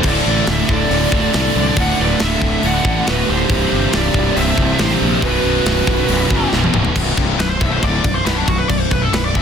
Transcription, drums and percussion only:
0.03 kick loud
0.03 open hi-hat medium
0.03 crash loud
0.47 snare loud
0.47 open hi-hat medium
0.69 kick medium
0.91 open hi-hat medium
1.12 kick loud
1.33 snare loud
1.33 open hi-hat medium
1.76 kick loud
1.76 open hi-hat medium
2.19 snare loud
2.19 open hi-hat medium
2.42 kick medium
2.63 open hi-hat medium
2.85 kick loud
3.07 snare loud
3.07 open hi-hat medium
3.49 kick loud
3.49 open hi-hat medium
3.93 snare loud
3.93 open hi-hat medium
4.14 kick loud
4.37 open hi-hat medium
4.58 kick loud
4.79 snare loud
4.79 open hi-hat medium
4.91 snare soft
5.22 kick loud
5.22 open hi-hat medium
5.66 snare loud
5.66 open hi-hat medium
5.87 kick medium
6.08 open hi-hat medium
6.30 kick loud
6.53 snare medium
6.64 high tom medium
6.74 mid tom loud
6.85 floor tom medium
6.96 kick medium
6.96 crash loud
6.96 crash medium
7.17 kick medium
7.17 crash medium
7.39 snare loud
7.39 crash medium
7.61 kick loud
7.61 crash medium
7.83 kick loud
7.83 crash medium
8.04 kick loud
8.04 crash medium
8.26 snare loud
8.26 crash medium
8.48 kick medium
8.48 crash medium
8.69 kick medium
8.69 crash medium
8.91 kick medium
8.91 crash medium
9.13 snare loud
9.13 crash medium
9.35 kick loud
9.35 crash medium

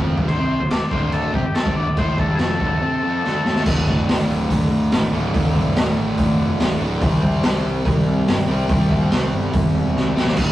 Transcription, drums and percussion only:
0.18 kick loud
0.28 kick medium
0.28 crash medium
0.71 snare loud
0.71 crash medium
0.91 kick loud
1.12 crash medium
1.34 kick loud
1.55 snare loud
1.55 crash medium
1.66 kick loud
1.97 kick loud
1.97 crash medium
2.18 kick loud
2.39 snare loud
2.39 crash medium
2.60 kick loud
3.24 snare medium
3.45 snare medium
3.56 snare medium
3.66 kick loud
3.66 crash loud
3.87 kick medium
4.09 snare loud
4.09 open hi-hat medium
4.50 kick loud
4.50 open hi-hat medium
4.92 snare loud
4.92 open hi-hat medium
5.34 kick loud
5.34 open hi-hat medium
5.55 kick medium
5.76 snare loud
5.76 open hi-hat medium
6.18 kick loud
6.18 open hi-hat medium
6.60 snare loud
6.60 open hi-hat medium
7.01 kick loud
7.01 open hi-hat medium
7.22 kick medium
7.43 snare loud
7.43 open hi-hat medium
7.85 kick loud
7.85 open hi-hat medium
8.28 snare loud
8.28 open hi-hat medium
8.69 kick loud
8.69 open hi-hat medium
8.90 kick medium
9.11 snare loud
9.11 open hi-hat medium
9.53 kick loud
9.53 open hi-hat medium
9.96 snare medium
10.16 snare medium
10.27 snare loud
10.37 kick loud
10.37 open hi-hat medium
10.37 crash loud

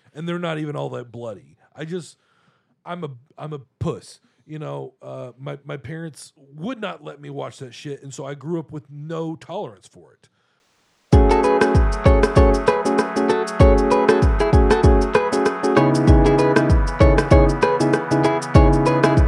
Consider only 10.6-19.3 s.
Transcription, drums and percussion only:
11.13 kick loud
11.13 shaker medium
11.31 shaker soft
11.44 shaker medium
11.61 cross-stick loud
11.61 shaker medium
11.75 kick medium
11.75 shaker medium
11.92 shaker soft
12.06 kick medium
12.06 shaker soft
12.23 cross-stick loud
12.23 shaker medium
12.36 kick loud
12.36 shaker medium
12.54 shaker medium
12.67 cross-stick loud
12.67 shaker medium
12.86 shaker medium
12.98 cross-stick medium
12.98 shaker medium
13.16 shaker medium
13.29 shaker soft
13.47 shaker medium
13.60 kick loud
13.60 shaker medium
13.78 shaker medium
13.91 shaker medium
14.09 cross-stick loud
14.09 shaker medium
14.22 kick medium
14.22 shaker medium
14.40 shaker soft
14.53 kick medium
14.53 shaker soft
14.71 cross-stick loud
14.71 shaker medium
14.84 kick loud
14.84 shaker medium
15.02 shaker medium
15.15 cross-stick medium
15.15 shaker medium
15.33 shaker medium
15.46 cross-stick medium
15.46 shaker medium
15.64 shaker medium
15.77 cross-stick medium
15.77 shaker soft
15.95 shaker medium
16.08 kick loud
16.08 shaker medium
16.26 shaker soft
16.39 shaker soft
16.56 cross-stick loud
16.56 shaker medium
16.70 kick medium
16.70 shaker medium
16.87 shaker soft
17.00 kick medium
17.00 shaker soft
17.18 cross-stick loud
17.18 shaker medium
17.31 kick loud
17.31 shaker medium
17.49 shaker medium
17.62 cross-stick loud
17.62 shaker medium
17.80 shaker medium
17.93 cross-stick medium
17.93 shaker medium
18.11 shaker medium
18.24 shaker soft
18.42 shaker medium
18.55 kick loud
18.55 shaker medium
18.73 shaker soft
18.86 shaker medium
19.04 cross-stick loud
19.04 shaker medium
19.17 kick medium
19.17 shaker medium

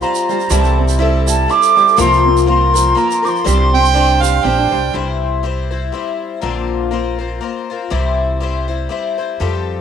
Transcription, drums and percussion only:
0.01 shaker soft
0.15 shaker medium
0.29 shaker soft
0.40 shaker soft
0.50 shaker medium
0.64 shaker soft
0.89 shaker medium
1.28 shaker loud
1.50 shaker soft
1.63 shaker medium
1.77 shaker soft
1.88 shaker soft
1.98 shaker medium
2.12 shaker soft
2.37 shaker medium
2.76 shaker loud
2.97 shaker soft
3.11 shaker medium
3.26 shaker soft
3.36 shaker soft
3.47 shaker medium
3.85 shaker medium
4.24 shaker medium

